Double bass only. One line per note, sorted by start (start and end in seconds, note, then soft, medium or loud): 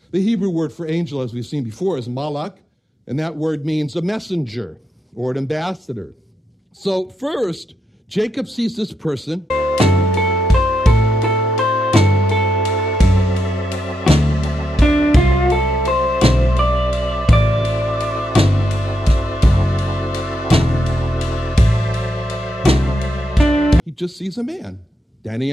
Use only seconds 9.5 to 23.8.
9.50 9.76 D2 medium
9.80 10.83 F#2 medium
10.86 11.90 A2 medium
11.94 12.97 G2 medium
13.00 14.04 F#2 medium
14.08 15.12 D2 medium
15.15 16.19 C2 medium
16.22 17.26 B1 medium
17.29 18.33 A1 medium
18.35 19.40 G1 medium
19.43 20.48 F#1 medium
20.51 21.55 E1 medium
21.58 22.63 A1 medium
22.64 23.70 C2 medium
23.73 23.80 E2 medium